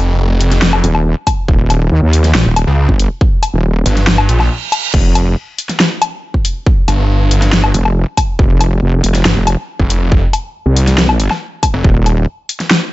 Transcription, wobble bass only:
0.84 1.14 D#1 medium
1.48 1.90 D#1 loud
1.92 2.01 D#2 loud
2.02 2.33 D#2 loud
2.46 2.66 D#1 loud
2.89 3.09 G1 loud
3.54 3.84 D#1 loud
4.94 5.35 F1 loud
7.74 8.05 F1 medium
8.39 8.81 F1 loud
8.82 9.02 F1 loud
9.04 9.24 F1 loud
9.36 9.56 F1 loud
10.66 11.29 C2 loud
11.84 12.26 D#1 loud

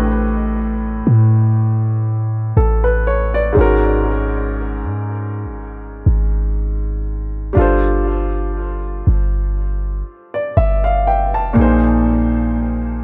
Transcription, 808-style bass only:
0.00 1.03 A1 loud
1.07 2.53 A2 loud
2.57 3.53 A1 loud
3.57 4.86 G#1 loud
4.84 5.47 G#2 loud
5.45 6.04 G#1 loud
6.06 7.52 G#1 loud
7.57 9.03 G1 loud
9.07 10.03 G1 loud
10.57 11.35 G1 loud
11.34 11.56 F1 loud
11.57 13.03 A#1 loud

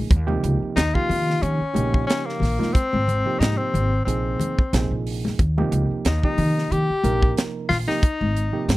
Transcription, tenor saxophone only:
0.76 0.96 D#4 medium
0.95 1.44 F4 loud
1.42 2.06 C#4 medium
2.07 2.27 C#4 medium
2.26 2.75 A#3 medium
2.73 3.40 C4 medium
3.39 3.59 D#4 medium
3.57 4.05 C4 medium
4.05 5.01 C4 medium
6.06 6.22 D#4 medium
6.24 6.73 D#4 medium
6.72 7.37 G4 medium
7.69 7.77 F4 medium
7.88 8.76 D#4 loud

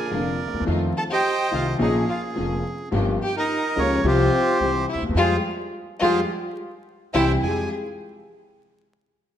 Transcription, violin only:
0.97 1.03 A4 medium
1.10 1.49 G4 medium
1.52 1.65 F4 medium
1.81 1.93 D#4 medium
2.09 2.21 F4 medium
3.23 3.34 G4 medium
3.37 3.75 D#4 medium
3.79 4.04 C#4 medium
4.06 4.85 C4 medium
4.89 5.02 E4 medium
5.17 5.35 F4 loud
6.00 6.18 F4 loud
7.14 7.32 E4 medium
7.43 7.69 G#4 medium

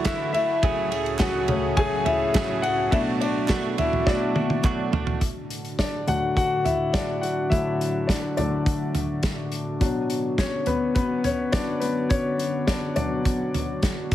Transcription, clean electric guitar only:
0.05 0.34 D3 medium
0.05 0.34 E3 medium
0.05 0.34 A3 medium
0.05 0.34 E4 loud
0.05 0.33 F#4 loud
0.34 0.62 A3 medium
0.34 0.63 E4 medium
0.34 0.63 F#4 medium
0.62 0.91 C#3 medium
0.62 0.92 F#3 medium
0.62 0.92 A3 medium
0.62 0.91 C#4 medium
0.62 0.90 G#4 loud
0.91 1.20 A3 medium
0.91 1.21 C#4 medium
0.91 1.20 G#4 medium
1.20 1.49 C#3 medium
1.20 1.49 F#3 medium
1.20 1.49 A3 medium
1.20 1.49 C#4 medium
1.20 1.48 G#4 medium
1.49 1.77 A3 medium
1.49 1.78 C#4 medium
1.49 1.78 G#4 medium
1.77 2.06 F#3 medium
1.77 2.06 A3 medium
1.77 2.06 C#4 medium
1.77 2.04 G#4 medium
2.05 2.35 A3 medium
2.05 2.35 C#4 medium
2.05 2.34 G#4 medium
2.35 2.63 C#3 medium
2.35 2.64 F#3 loud
2.35 2.64 A3 medium
2.35 2.63 C#4 loud
2.35 2.61 G#4 loud
2.62 2.92 A3 soft
2.62 2.92 C#4 medium
2.62 2.91 G#4 medium
2.92 3.20 B2 medium
2.92 3.21 F#3 medium
2.92 3.21 A3 medium
2.92 3.21 D4 loud
2.92 3.19 F#4 medium
3.20 3.49 A3 medium
3.20 3.49 D4 medium
3.20 3.49 F#4 medium
3.49 3.78 B2 medium
3.49 3.78 F#3 medium
3.49 3.78 A3 loud
3.49 3.78 D4 medium
3.49 3.77 F#4 medium
3.78 4.06 A3 soft
3.78 4.07 D4 medium
3.78 4.06 F#4 medium
4.06 4.35 F#3 medium
4.06 4.36 A3 medium
4.06 4.35 D4 medium
4.06 4.34 F#4 medium
4.35 4.63 A3 medium
4.35 4.64 D4 medium
4.35 4.64 F#4 medium
4.63 4.92 B2 medium
4.63 4.93 F#3 medium
4.63 4.93 A3 medium
4.63 4.92 D4 loud
4.63 4.91 F#4 loud
4.92 5.22 A3 medium
4.92 5.22 D4 medium
4.92 5.21 F#4 medium

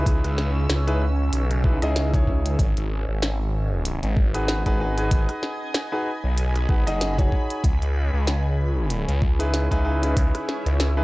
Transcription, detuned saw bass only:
0.06 0.21 C#2 loud
0.24 0.67 C#2 loud
0.69 1.30 C#2 loud
1.32 1.79 B1 loud
1.82 2.57 C#2 loud
2.59 2.74 G#1 medium
2.77 3.05 G#1 loud
3.08 4.00 G#1 loud
4.03 4.63 G#1 loud
4.66 5.09 G#1 loud
5.11 5.26 G#1 medium
6.24 6.67 B1 medium
6.69 6.84 G#1 loud
6.87 7.30 F#1 loud
7.64 7.79 C#2 medium
7.82 8.10 C#2 medium
8.13 9.05 C#2 loud
9.08 9.68 C#2 loud
9.71 10.14 C#2 loud
10.17 10.32 C#2 medium
10.66 11.03 C#2 loud

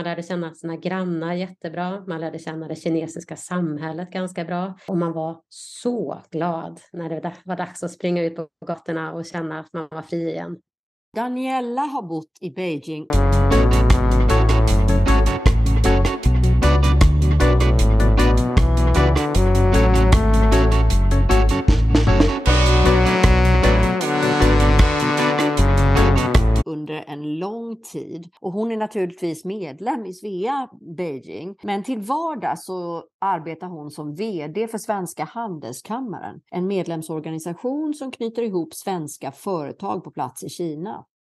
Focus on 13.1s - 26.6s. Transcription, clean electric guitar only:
13.51 13.63 C#4 medium
13.51 13.63 F#4 medium
13.51 13.63 A4 medium
13.51 13.63 C#5 medium
13.71 13.80 C#4 soft
13.71 13.80 F#4 medium
13.71 13.80 A4 medium
13.71 13.80 C#5 medium
14.29 14.41 C#4 medium
14.29 14.41 F#4 medium
14.29 14.41 A4 medium
14.29 14.41 C#5 medium
14.49 14.58 C#4 soft
14.49 14.58 F#4 medium
14.49 14.58 A4 medium
14.49 14.57 C#5 medium
15.06 15.18 C#4 medium
15.06 15.18 F#4 medium
15.06 15.19 A4 medium
15.06 15.19 C#5 medium
15.27 15.36 C#4 soft
15.27 15.36 F#4 medium
15.27 15.35 A4 medium
15.27 15.35 C#5 medium
15.85 15.96 C#4 medium
15.85 15.97 F#4 medium
15.85 15.97 A4 medium
15.85 15.97 C#5 medium
16.05 16.14 C#4 soft
16.05 16.14 F#4 soft
16.05 16.14 A4 soft
16.05 16.13 C#5 medium
16.62 16.74 D4 medium
16.62 16.74 F#4 medium
16.62 16.74 B4 medium
16.62 16.75 D5 loud
16.83 16.92 D4 medium
16.83 16.92 F#4 soft
16.83 16.91 B4 medium
16.83 16.91 D5 medium
17.40 17.52 D4 medium
17.40 17.52 F#4 medium
17.40 17.52 B4 medium
17.40 17.52 D5 medium
17.60 17.69 D4 soft
17.60 17.69 F#4 medium
17.60 17.69 B4 medium
17.60 17.69 D5 medium
18.18 18.30 D4 medium
18.18 18.30 F#4 medium
18.18 18.30 B4 medium
18.18 18.30 D5 medium
18.95 19.07 D4 medium
18.95 19.08 F#4 medium
18.95 19.08 B4 medium
18.95 19.08 D5 medium
19.15 19.25 D4 medium
19.15 19.24 F#4 medium
19.15 19.24 B4 medium
19.15 19.24 D5 medium
19.72 19.85 C#4 medium
19.72 19.85 F#4 medium
19.72 19.85 A4 medium
19.72 19.86 C#5 medium
19.94 20.03 C#4 soft
19.94 20.03 F#4 medium
19.94 20.02 A4 medium
19.94 20.02 C#5 medium
20.52 20.63 C#4 medium
20.52 20.63 F#4 medium
20.52 20.64 A4 medium
20.52 20.64 C#5 medium
20.72 20.81 C#4 soft
20.72 20.80 F#4 medium
20.72 20.80 A4 medium
20.72 20.80 C#5 medium
21.29 21.41 C#4 medium
21.29 21.41 F#4 medium
21.29 21.41 A4 medium
21.29 21.42 C#5 medium
21.51 21.59 C#4 soft
21.51 21.59 F#4 medium
21.51 21.59 A4 medium
21.51 21.59 C#5 medium
22.07 22.19 C#4 medium
22.07 22.19 F#4 medium
22.07 22.20 A4 medium
22.07 22.20 C#5 loud
22.28 22.37 C#4 medium
22.28 22.37 F#4 medium
22.28 22.37 A4 medium
22.28 22.36 C#5 medium
22.85 22.97 D4 medium
22.85 22.97 F#4 medium
22.85 22.97 B4 medium
22.85 22.97 D5 loud
23.05 23.14 D4 medium
23.05 23.14 F#4 medium
23.05 23.14 B4 medium
23.05 23.14 D5 medium
23.63 23.75 D4 medium
23.63 23.75 F#4 medium
23.63 23.75 B4 medium
23.63 23.75 D5 medium
24.40 24.52 D4 medium
24.40 24.52 F#4 loud
24.40 24.53 B4 medium
24.40 24.53 D5 loud
24.60 24.69 D4 soft
24.60 24.69 F#4 medium
24.60 24.69 B4 medium
24.60 24.69 D5 medium
25.18 25.30 D4 medium
25.18 25.31 F#4 medium
25.18 25.31 B4 medium
25.18 25.31 D5 loud
25.38 25.47 D4 medium
25.38 25.47 F#4 medium
25.38 25.47 B4 medium
25.38 25.47 D5 medium
25.95 26.08 C#4 loud
25.95 26.08 F#4 medium
25.95 26.08 A4 loud
25.95 26.08 C#5 loud
26.16 26.25 C#4 medium
26.16 26.25 F#4 medium
26.16 26.25 A4 medium
26.16 26.25 C#5 medium

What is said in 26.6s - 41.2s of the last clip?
under en lång tid och hon är naturligtvis medlem i Svea Beijing. Men till vardags så arbetar hon som VD för Svenska Handelskammaren, en medlemsorganisation som knyter ihop svenska företag på plats i Kina.